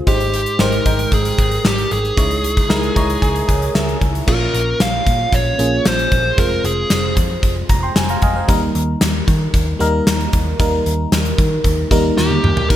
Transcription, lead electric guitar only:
0.08 0.61 G4 medium
0.61 1.13 A#4 loud
1.14 1.66 G#4 medium
1.67 1.92 G4 medium
1.92 3.98 G#4 medium
4.29 4.82 A#4 medium
4.81 5.35 F5 loud
5.34 5.87 C#5 medium
5.87 6.41 C5 medium
6.39 6.65 A#4 medium
6.66 7.14 G#4 medium
12.17 12.69 G4 medium
12.70 12.76 A#4 loud

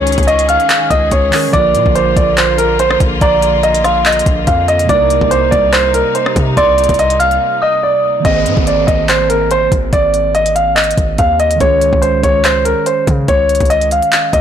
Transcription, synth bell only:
0.00 0.45 C#6 loud
0.49 0.88 F6 medium
0.90 1.50 D#6 medium
1.54 2.34 D6 loud
3.22 3.81 A#5 loud
3.85 4.04 C6 medium
4.89 5.69 D6 loud
6.57 7.16 C6 loud
7.20 7.59 F6 medium
7.62 8.21 D#6 medium

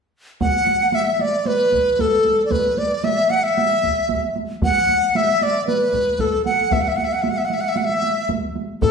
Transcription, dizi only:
0.41 0.96 F#5 medium
0.95 1.23 E5 medium
1.21 1.48 D5 medium
1.47 2.02 B4 medium
2.01 2.45 A4 medium
2.45 2.53 D5 medium
2.51 2.80 B4 medium
2.78 3.06 D5 medium
3.04 3.32 E5 medium
3.30 3.45 F#5 medium
3.43 4.35 E5 medium
4.64 5.18 F#5 medium
5.16 5.44 E5 medium
5.43 5.66 D5 medium
5.67 6.22 B4 medium
6.20 6.45 A4 medium
6.46 6.74 F#5 medium
6.72 6.83 E5 medium
6.81 6.90 F#5 medium
6.88 6.98 E5 medium
6.96 7.06 F#5 medium
7.05 7.14 E5 medium
7.13 7.24 F#5 soft
7.22 7.31 E5 soft
7.30 7.39 F#5 medium
7.38 7.46 E5 medium
7.45 7.55 F#5 medium
7.54 7.62 E5 medium
7.61 7.70 F#5 medium
7.69 7.79 E5 medium
7.77 7.86 F#5 medium
7.85 8.29 E5 medium
8.82 8.91 A4 medium

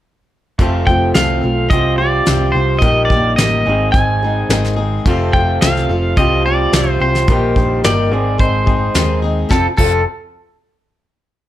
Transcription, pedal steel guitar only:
0.87 1.14 G5 medium
1.14 1.73 F5 medium
1.70 1.98 D#5 medium
1.98 2.56 D5 medium
2.52 2.79 C5 medium
2.79 3.05 D#5 medium
3.05 3.36 D5 medium
3.36 3.89 D#5 medium
3.92 4.73 G#5 medium
5.33 5.61 G5 loud
5.61 6.18 F5 loud
6.17 6.43 D#5 medium
6.46 6.90 D5 medium
6.90 7.02 C5 medium
7.02 7.80 C5 medium
7.85 8.40 D5 medium
8.40 9.19 C5 medium
9.51 9.66 A4 medium
9.77 10.04 A4 medium

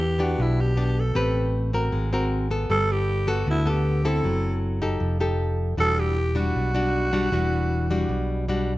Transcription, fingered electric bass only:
0.00 0.34 E2 medium
0.38 1.11 B1 medium
1.15 1.88 A1 medium
1.92 2.65 G#1 medium
2.69 3.42 G1 medium
3.46 4.20 D2 medium
4.24 4.97 F#1 medium
5.01 5.74 F1 medium
5.77 6.51 E1 medium
6.55 7.28 B1 medium
7.32 8.05 E1 medium
8.09 8.77 B1 medium

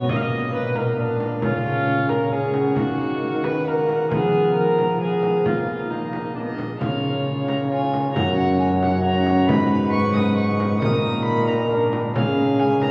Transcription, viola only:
0.00 0.10 C#5 medium
0.09 0.17 D#5 medium
0.16 0.24 F5 medium
0.22 0.52 D#5 medium
0.53 0.77 B4 medium
0.75 0.98 A#4 medium
1.42 2.11 F4 loud
2.09 2.33 A#4 medium
2.32 2.76 G#4 medium
2.77 3.46 F#4 medium
3.44 3.69 B4 medium
3.67 4.10 A#4 medium
4.11 4.54 G#4 medium
4.55 4.99 A#4 medium
5.01 5.47 G#4 medium
5.46 5.91 F4 medium
5.90 6.34 D#4 medium
6.35 6.43 D4 soft
6.42 6.50 B3 soft
6.49 6.80 D4 medium
6.81 7.66 C#5 medium
7.70 8.13 C#5 medium
8.14 9.02 C#5 medium
9.04 9.50 C#5 medium
9.48 10.81 B4 medium
10.82 11.69 A#4 medium
11.71 12.14 A#4 medium
12.15 12.91 G#4 medium

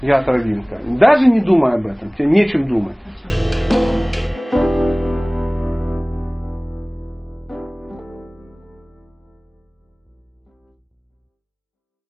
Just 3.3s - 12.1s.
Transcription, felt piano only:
3.30 3.65 A3 medium
3.30 3.66 C4 medium
3.30 3.68 E4 medium
3.30 3.69 A4 medium
3.70 3.90 A3 medium
3.70 3.91 C4 medium
3.70 3.92 E4 medium
3.74 3.93 B4 medium
4.52 7.45 B3 medium
4.52 7.47 D4 medium
4.58 7.48 E4 medium
4.58 7.50 G4 medium
7.49 7.88 B3 medium
7.49 7.89 D4 medium
7.49 7.90 E4 medium
7.53 7.90 G4 medium
7.90 10.41 G3 medium
7.90 10.42 C4 medium
7.96 10.44 E4 medium
7.96 10.45 A4 medium
10.46 10.67 G3 medium
10.46 10.67 C4 medium
10.46 10.68 E4 medium
10.51 10.69 G4 medium

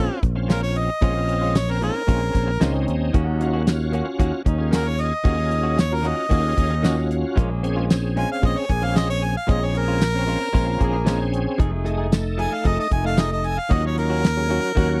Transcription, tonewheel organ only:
0.00 0.19 C4 medium
0.00 0.19 C#4 medium
0.00 0.20 F4 medium
0.36 0.90 C4 medium
0.36 0.90 C#4 medium
0.36 0.90 F4 medium
1.02 1.56 C4 medium
1.02 1.57 C#4 medium
1.02 1.57 F4 medium
1.68 1.79 C4 medium
1.68 1.79 C#4 medium
1.68 1.79 A#4 medium
1.81 2.03 C4 medium
1.81 2.03 C#4 medium
1.81 2.03 D#4 medium
2.08 2.51 C4 medium
2.08 2.52 C#4 medium
2.08 2.52 G#4 medium
2.60 3.14 C4 medium
2.60 3.14 C#4 medium
2.60 3.14 D#4 loud
3.41 3.62 C#4 loud
3.41 3.63 F4 medium
3.41 3.63 F#4 loud
3.67 4.42 C#4 medium
3.67 4.42 F4 medium
3.67 4.42 F#4 medium
4.59 5.13 C#4 medium
4.59 5.13 F4 medium
4.59 5.13 G#4 medium
5.24 5.79 C#4 medium
5.24 5.79 F4 medium
5.24 5.79 G#4 medium
5.91 6.02 C#4 medium
5.91 6.02 F4 medium
5.91 6.02 F#4 medium
6.05 6.27 C#4 medium
6.05 6.27 F4 medium
6.05 6.27 F#4 medium
6.31 6.75 C#4 medium
6.31 6.75 F4 medium
6.31 6.75 G#4 medium
6.84 7.37 C#4 medium
6.84 7.37 F4 medium
6.84 7.37 F#4 loud
7.63 7.85 C4 loud
7.63 7.85 C#4 medium
7.63 7.85 G#4 loud
7.90 8.65 C4 medium
7.90 8.65 C#4 medium
7.90 8.66 G#4 loud
8.82 9.36 C4 medium
8.82 9.36 C#4 medium
8.82 9.36 G#4 medium
9.48 10.02 C4 medium
9.48 10.02 C#4 medium
9.48 10.02 G#4 medium
10.14 10.25 C4 medium
10.14 10.25 C#4 medium
10.14 10.25 A#4 medium
10.27 10.49 C4 medium
10.27 10.49 C#4 medium
10.27 10.49 A#4 medium
10.52 10.96 C4 medium
10.52 10.97 C#4 medium
10.52 10.97 F4 loud
11.06 11.59 C4 medium
11.06 11.59 C#4 medium
11.06 11.59 G#4 loud
11.85 12.07 A3 medium
11.85 12.08 D#4 medium
11.85 12.07 G#4 loud
12.12 12.88 A3 medium
12.12 12.88 D#4 medium
12.12 12.88 A4 medium
13.04 13.59 A3 medium
13.04 13.59 D#4 medium
13.04 13.59 A4 medium
13.70 14.25 F#3 medium
13.70 14.25 C#4 medium
13.70 14.25 F4 medium
14.37 14.48 F#3 medium
14.37 14.48 C#4 medium
14.37 14.48 G#4 medium
14.51 14.72 F#3 medium
14.51 14.72 C#4 medium
14.51 14.72 F#4 medium
14.77 15.00 F#3 loud
14.77 15.00 C#4 medium
14.77 15.00 F#4 loud

